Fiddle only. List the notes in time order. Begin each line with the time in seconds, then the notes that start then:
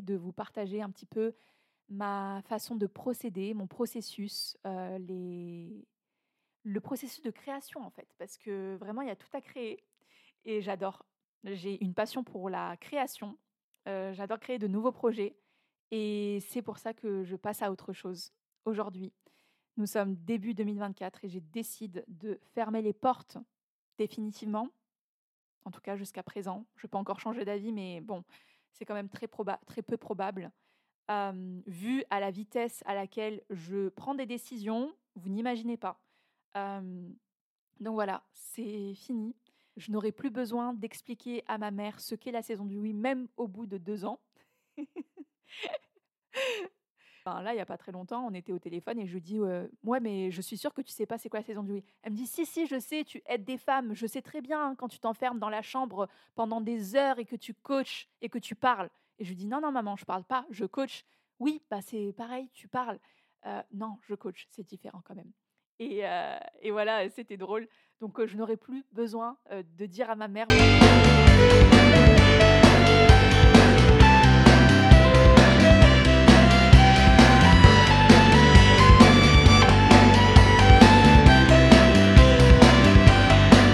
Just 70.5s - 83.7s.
70.59 F5
71.27 D5
71.38 B4
71.70 D5
71.93 E5
72.16 D5
72.39 E5
72.73 F5
73.09 G5
74.01 A5
74.24 G5
74.92 E5
75.04 C5
75.39 D5
75.62 E5
75.84 D5
76.06 E5
76.33 E5
76.42 F5
76.77 G5
77.45 B5
77.90 A5
78.12 A5
78.34 B5
78.80 C6
79.02 D6
79.48 D6
79.62 G5
79.70 A5
80.15 B5
80.38 B5
80.59 G5
80.82 A5
81.28 G5
81.50 E5
82.17 C5
82.30 B4
82.64 D5
82.87 E5
82.97 E5
83.09 G5
83.30 E5
83.52 D5